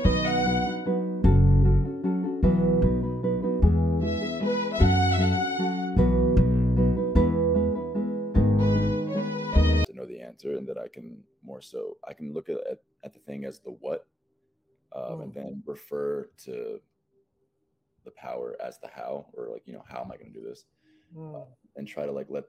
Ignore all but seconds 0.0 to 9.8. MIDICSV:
0, 0, Header, 1, 4, 480
1, 0, Start_track
1, 0, Key_signature, 4, "major"
1, 0, Tempo, 395517
1, 70, Time_signature, 3, 2, 24, 8
1, 11949, End_track
2, 0, Start_track
2, 0, Title_t, "Violin section"
2, 0, Program_c, 0, 48
2, 69, Note_on_c, 0, 75, 96
2, 318, Note_off_c, 0, 75, 0
2, 333, Note_on_c, 0, 78, 93
2, 802, Note_off_c, 0, 78, 0
2, 4887, Note_on_c, 0, 76, 73
2, 5328, Note_off_c, 0, 76, 0
2, 5380, Note_on_c, 0, 71, 83
2, 5687, Note_off_c, 0, 71, 0
2, 5746, Note_on_c, 0, 76, 80
2, 5841, Note_off_c, 0, 76, 0
2, 5865, Note_on_c, 0, 78, 99
2, 6209, Note_off_c, 0, 78, 0
2, 6231, Note_on_c, 0, 76, 90
2, 6327, Note_off_c, 0, 76, 0
2, 6335, Note_on_c, 0, 78, 84
2, 7038, Note_off_c, 0, 78, 0
2, 10429, Note_on_c, 0, 71, 67
2, 10968, Note_off_c, 0, 71, 0
2, 11021, Note_on_c, 0, 73, 68
2, 11115, Note_off_c, 0, 73, 0
2, 11132, Note_on_c, 0, 71, 76
2, 11586, Note_on_c, 0, 75, 92
2, 11600, Note_off_c, 0, 71, 0
2, 11820, Note_off_c, 0, 75, 0
2, 11835, Note_on_c, 0, 75, 90
2, 11949, Note_off_c, 0, 75, 0
2, 11949, End_track
3, 0, Start_track
3, 0, Title_t, "Nylon-string guitar"
3, 0, Program_c, 1, 24
3, 49, Note_on_c, 1, 47, 78
3, 51, Note_on_c, 1, 51, 71
3, 59, Note_on_c, 1, 54, 75
3, 61, Note_on_c, 1, 59, 74
3, 62, Note_on_c, 1, 63, 71
3, 63, Note_on_c, 1, 71, 83
3, 538, Note_off_c, 1, 54, 0
3, 538, Note_off_c, 1, 59, 0
3, 539, Note_off_c, 1, 47, 0
3, 540, Note_off_c, 1, 63, 0
3, 541, Note_off_c, 1, 51, 0
3, 543, Note_off_c, 1, 71, 0
3, 543, Note_on_c, 1, 54, 54
3, 552, Note_on_c, 1, 59, 57
3, 555, Note_on_c, 1, 63, 56
3, 558, Note_on_c, 1, 71, 54
3, 788, Note_off_c, 1, 71, 0
3, 791, Note_off_c, 1, 54, 0
3, 794, Note_off_c, 1, 63, 0
3, 796, Note_off_c, 1, 59, 0
3, 803, Note_on_c, 1, 71, 42
3, 809, Note_on_c, 1, 63, 38
3, 811, Note_on_c, 1, 59, 35
3, 821, Note_on_c, 1, 54, 30
3, 1023, Note_off_c, 1, 59, 0
3, 1024, Note_off_c, 1, 54, 0
3, 1029, Note_off_c, 1, 71, 0
3, 1032, Note_off_c, 1, 63, 0
3, 1038, Note_on_c, 1, 54, 66
3, 1038, Note_on_c, 1, 59, 66
3, 1049, Note_on_c, 1, 63, 58
3, 1050, Note_on_c, 1, 71, 68
3, 1492, Note_off_c, 1, 54, 0
3, 1496, Note_on_c, 1, 54, 80
3, 1499, Note_off_c, 1, 59, 0
3, 1503, Note_off_c, 1, 63, 0
3, 1504, Note_on_c, 1, 61, 83
3, 1508, Note_off_c, 1, 71, 0
3, 1508, Note_on_c, 1, 66, 100
3, 1513, Note_on_c, 1, 69, 99
3, 1972, Note_off_c, 1, 54, 0
3, 1983, Note_off_c, 1, 61, 0
3, 1985, Note_off_c, 1, 66, 0
3, 1987, Note_on_c, 1, 54, 52
3, 1988, Note_off_c, 1, 69, 0
3, 1997, Note_on_c, 1, 61, 63
3, 2001, Note_on_c, 1, 66, 71
3, 2009, Note_on_c, 1, 69, 66
3, 2228, Note_off_c, 1, 69, 0
3, 2232, Note_off_c, 1, 54, 0
3, 2235, Note_off_c, 1, 66, 0
3, 2238, Note_off_c, 1, 61, 0
3, 2243, Note_on_c, 1, 69, 42
3, 2249, Note_on_c, 1, 66, 39
3, 2254, Note_on_c, 1, 61, 41
3, 2461, Note_off_c, 1, 61, 0
3, 2466, Note_off_c, 1, 66, 0
3, 2469, Note_on_c, 1, 54, 66
3, 2470, Note_off_c, 1, 69, 0
3, 2476, Note_on_c, 1, 61, 68
3, 2481, Note_on_c, 1, 66, 62
3, 2486, Note_on_c, 1, 69, 63
3, 2701, Note_off_c, 1, 69, 0
3, 2714, Note_off_c, 1, 54, 0
3, 2715, Note_off_c, 1, 66, 0
3, 2716, Note_on_c, 1, 69, 43
3, 2718, Note_off_c, 1, 61, 0
3, 2730, Note_on_c, 1, 66, 46
3, 2735, Note_on_c, 1, 61, 41
3, 2944, Note_on_c, 1, 47, 81
3, 2946, Note_off_c, 1, 69, 0
3, 2951, Note_on_c, 1, 52, 88
3, 2952, Note_off_c, 1, 61, 0
3, 2952, Note_on_c, 1, 54, 92
3, 2953, Note_off_c, 1, 66, 0
3, 2957, Note_on_c, 1, 59, 72
3, 2957, Note_on_c, 1, 71, 94
3, 2959, Note_on_c, 1, 64, 86
3, 3414, Note_off_c, 1, 54, 0
3, 3423, Note_off_c, 1, 59, 0
3, 3425, Note_off_c, 1, 47, 0
3, 3428, Note_off_c, 1, 52, 0
3, 3428, Note_on_c, 1, 54, 52
3, 3432, Note_off_c, 1, 64, 0
3, 3432, Note_off_c, 1, 71, 0
3, 3438, Note_on_c, 1, 59, 61
3, 3447, Note_on_c, 1, 63, 54
3, 3448, Note_on_c, 1, 71, 58
3, 3661, Note_off_c, 1, 71, 0
3, 3667, Note_off_c, 1, 63, 0
3, 3674, Note_off_c, 1, 59, 0
3, 3675, Note_off_c, 1, 54, 0
3, 3676, Note_on_c, 1, 71, 46
3, 3682, Note_on_c, 1, 63, 34
3, 3689, Note_on_c, 1, 59, 37
3, 3694, Note_on_c, 1, 54, 37
3, 3902, Note_off_c, 1, 54, 0
3, 3904, Note_off_c, 1, 59, 0
3, 3910, Note_off_c, 1, 71, 0
3, 3913, Note_off_c, 1, 63, 0
3, 3917, Note_on_c, 1, 54, 59
3, 3919, Note_on_c, 1, 59, 52
3, 3926, Note_on_c, 1, 63, 58
3, 3931, Note_on_c, 1, 71, 71
3, 4143, Note_off_c, 1, 71, 0
3, 4147, Note_off_c, 1, 63, 0
3, 4157, Note_off_c, 1, 59, 0
3, 4157, Note_on_c, 1, 71, 46
3, 4161, Note_on_c, 1, 63, 44
3, 4163, Note_off_c, 1, 54, 0
3, 4172, Note_on_c, 1, 59, 47
3, 4177, Note_on_c, 1, 54, 41
3, 4388, Note_off_c, 1, 59, 0
3, 4390, Note_on_c, 1, 52, 77
3, 4391, Note_off_c, 1, 54, 0
3, 4393, Note_off_c, 1, 71, 0
3, 4395, Note_off_c, 1, 63, 0
3, 4396, Note_on_c, 1, 56, 76
3, 4403, Note_on_c, 1, 59, 83
3, 4407, Note_on_c, 1, 64, 77
3, 4407, Note_on_c, 1, 68, 97
3, 4857, Note_off_c, 1, 56, 0
3, 4860, Note_off_c, 1, 59, 0
3, 4872, Note_off_c, 1, 64, 0
3, 4872, Note_on_c, 1, 56, 51
3, 4874, Note_off_c, 1, 52, 0
3, 4875, Note_on_c, 1, 59, 46
3, 4882, Note_off_c, 1, 68, 0
3, 4886, Note_on_c, 1, 64, 55
3, 4894, Note_on_c, 1, 68, 49
3, 5103, Note_off_c, 1, 68, 0
3, 5111, Note_off_c, 1, 64, 0
3, 5118, Note_on_c, 1, 68, 41
3, 5121, Note_off_c, 1, 56, 0
3, 5122, Note_off_c, 1, 59, 0
3, 5126, Note_on_c, 1, 64, 35
3, 5137, Note_on_c, 1, 59, 32
3, 5340, Note_off_c, 1, 59, 0
3, 5345, Note_on_c, 1, 56, 57
3, 5349, Note_off_c, 1, 64, 0
3, 5350, Note_off_c, 1, 68, 0
3, 5355, Note_on_c, 1, 59, 48
3, 5363, Note_on_c, 1, 64, 60
3, 5364, Note_on_c, 1, 68, 57
3, 5812, Note_off_c, 1, 56, 0
3, 5817, Note_on_c, 1, 54, 73
3, 5824, Note_off_c, 1, 59, 0
3, 5824, Note_off_c, 1, 64, 0
3, 5829, Note_on_c, 1, 61, 71
3, 5829, Note_on_c, 1, 66, 71
3, 5832, Note_off_c, 1, 68, 0
3, 5837, Note_on_c, 1, 69, 78
3, 6279, Note_off_c, 1, 54, 0
3, 6286, Note_off_c, 1, 61, 0
3, 6291, Note_off_c, 1, 66, 0
3, 6294, Note_on_c, 1, 54, 47
3, 6301, Note_off_c, 1, 69, 0
3, 6301, Note_on_c, 1, 61, 51
3, 6305, Note_on_c, 1, 66, 57
3, 6315, Note_on_c, 1, 69, 59
3, 6523, Note_off_c, 1, 69, 0
3, 6537, Note_off_c, 1, 66, 0
3, 6537, Note_on_c, 1, 69, 38
3, 6544, Note_off_c, 1, 54, 0
3, 6545, Note_off_c, 1, 61, 0
3, 6552, Note_on_c, 1, 66, 37
3, 6559, Note_on_c, 1, 61, 33
3, 6771, Note_off_c, 1, 61, 0
3, 6774, Note_off_c, 1, 69, 0
3, 6776, Note_off_c, 1, 66, 0
3, 6778, Note_on_c, 1, 54, 58
3, 6785, Note_on_c, 1, 61, 59
3, 6790, Note_on_c, 1, 66, 62
3, 6793, Note_on_c, 1, 69, 63
3, 7237, Note_off_c, 1, 54, 0
3, 7244, Note_on_c, 1, 47, 87
3, 7248, Note_off_c, 1, 66, 0
3, 7249, Note_off_c, 1, 61, 0
3, 7250, Note_on_c, 1, 52, 90
3, 7252, Note_on_c, 1, 54, 82
3, 7254, Note_on_c, 1, 59, 97
3, 7259, Note_off_c, 1, 69, 0
3, 7263, Note_on_c, 1, 66, 97
3, 7264, Note_on_c, 1, 71, 94
3, 7712, Note_off_c, 1, 54, 0
3, 7724, Note_off_c, 1, 47, 0
3, 7727, Note_off_c, 1, 52, 0
3, 7727, Note_on_c, 1, 54, 62
3, 7731, Note_off_c, 1, 59, 0
3, 7733, Note_off_c, 1, 66, 0
3, 7736, Note_on_c, 1, 59, 49
3, 7738, Note_on_c, 1, 63, 55
3, 7740, Note_off_c, 1, 71, 0
3, 7745, Note_on_c, 1, 71, 59
3, 8192, Note_off_c, 1, 54, 0
3, 8205, Note_off_c, 1, 59, 0
3, 8206, Note_on_c, 1, 54, 67
3, 8210, Note_off_c, 1, 63, 0
3, 8210, Note_on_c, 1, 59, 72
3, 8219, Note_off_c, 1, 71, 0
3, 8224, Note_on_c, 1, 71, 65
3, 8226, Note_on_c, 1, 63, 66
3, 8441, Note_off_c, 1, 71, 0
3, 8448, Note_off_c, 1, 63, 0
3, 8451, Note_off_c, 1, 59, 0
3, 8453, Note_off_c, 1, 54, 0
3, 8456, Note_on_c, 1, 71, 53
3, 8463, Note_on_c, 1, 63, 45
3, 8466, Note_on_c, 1, 59, 43
3, 8472, Note_on_c, 1, 54, 41
3, 8669, Note_off_c, 1, 59, 0
3, 8675, Note_off_c, 1, 54, 0
3, 8675, Note_on_c, 1, 52, 75
3, 8678, Note_off_c, 1, 71, 0
3, 8680, Note_on_c, 1, 56, 75
3, 8683, Note_on_c, 1, 59, 95
3, 8684, Note_off_c, 1, 63, 0
3, 8689, Note_on_c, 1, 64, 83
3, 8693, Note_on_c, 1, 71, 106
3, 9146, Note_off_c, 1, 56, 0
3, 9150, Note_off_c, 1, 64, 0
3, 9151, Note_on_c, 1, 56, 61
3, 9155, Note_off_c, 1, 59, 0
3, 9160, Note_on_c, 1, 59, 64
3, 9162, Note_off_c, 1, 52, 0
3, 9165, Note_on_c, 1, 64, 62
3, 9167, Note_off_c, 1, 71, 0
3, 9172, Note_on_c, 1, 71, 68
3, 9393, Note_off_c, 1, 71, 0
3, 9400, Note_off_c, 1, 64, 0
3, 9407, Note_on_c, 1, 71, 49
3, 9410, Note_off_c, 1, 56, 0
3, 9411, Note_off_c, 1, 59, 0
3, 9415, Note_on_c, 1, 64, 40
3, 9425, Note_on_c, 1, 59, 44
3, 9635, Note_off_c, 1, 59, 0
3, 9638, Note_off_c, 1, 64, 0
3, 9642, Note_on_c, 1, 56, 58
3, 9643, Note_off_c, 1, 71, 0
3, 9649, Note_on_c, 1, 59, 58
3, 9652, Note_on_c, 1, 64, 65
3, 9658, Note_on_c, 1, 71, 67
3, 10123, Note_on_c, 1, 44, 78
3, 10124, Note_off_c, 1, 56, 0
3, 10125, Note_on_c, 1, 51, 69
3, 10127, Note_off_c, 1, 59, 0
3, 10129, Note_on_c, 1, 56, 82
3, 10130, Note_off_c, 1, 64, 0
3, 10132, Note_on_c, 1, 59, 87
3, 10135, Note_on_c, 1, 63, 81
3, 10138, Note_off_c, 1, 71, 0
3, 10143, Note_on_c, 1, 70, 90
3, 10591, Note_off_c, 1, 56, 0
3, 10605, Note_on_c, 1, 56, 48
3, 10606, Note_off_c, 1, 59, 0
3, 10615, Note_off_c, 1, 44, 0
3, 10620, Note_on_c, 1, 59, 45
3, 10621, Note_off_c, 1, 63, 0
3, 10621, Note_off_c, 1, 70, 0
3, 10626, Note_on_c, 1, 63, 57
3, 10626, Note_on_c, 1, 70, 40
3, 11076, Note_off_c, 1, 56, 0
3, 11088, Note_off_c, 1, 59, 0
3, 11090, Note_on_c, 1, 56, 53
3, 11103, Note_on_c, 1, 59, 52
3, 11105, Note_off_c, 1, 63, 0
3, 11109, Note_on_c, 1, 63, 52
3, 11127, Note_off_c, 1, 70, 0
3, 11578, Note_off_c, 1, 59, 0
3, 11579, Note_off_c, 1, 56, 0
3, 11582, Note_off_c, 1, 51, 0
3, 11587, Note_on_c, 1, 51, 65
3, 11589, Note_on_c, 1, 44, 68
3, 11592, Note_on_c, 1, 59, 73
3, 11594, Note_on_c, 1, 56, 64
3, 11598, Note_off_c, 1, 63, 0
3, 11598, Note_on_c, 1, 70, 79
3, 11603, Note_on_c, 1, 63, 76
3, 11949, Note_off_c, 1, 44, 0
3, 11949, Note_off_c, 1, 51, 0
3, 11949, Note_off_c, 1, 56, 0
3, 11949, Note_off_c, 1, 59, 0
3, 11949, Note_off_c, 1, 63, 0
3, 11949, Note_off_c, 1, 70, 0
3, 11949, End_track
4, 0, Start_track
4, 0, Title_t, "Upright bass"
4, 0, Program_c, 2, 32
4, 61, Note_on_c, 2, 35, 88
4, 685, Note_off_c, 2, 35, 0
4, 1505, Note_on_c, 2, 30, 96
4, 2129, Note_off_c, 2, 30, 0
4, 2945, Note_on_c, 2, 35, 79
4, 3257, Note_off_c, 2, 35, 0
4, 3423, Note_on_c, 2, 35, 85
4, 4053, Note_off_c, 2, 35, 0
4, 4397, Note_on_c, 2, 40, 83
4, 5021, Note_off_c, 2, 40, 0
4, 5835, Note_on_c, 2, 42, 86
4, 6450, Note_off_c, 2, 42, 0
4, 7239, Note_on_c, 2, 35, 79
4, 7553, Note_off_c, 2, 35, 0
4, 7728, Note_on_c, 2, 35, 105
4, 8350, Note_off_c, 2, 35, 0
4, 8680, Note_on_c, 2, 40, 80
4, 9312, Note_off_c, 2, 40, 0
4, 10145, Note_on_c, 2, 32, 76
4, 10771, Note_off_c, 2, 32, 0
4, 11596, Note_on_c, 2, 39, 80
4, 11949, Note_off_c, 2, 39, 0
4, 11949, End_track
0, 0, End_of_file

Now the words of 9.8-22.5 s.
to know the answer and that I can more so I can look at, at at the thing as the what, um, and oh. then refer to the power as the how, or like you know how am I going to do this, uh, and try to like let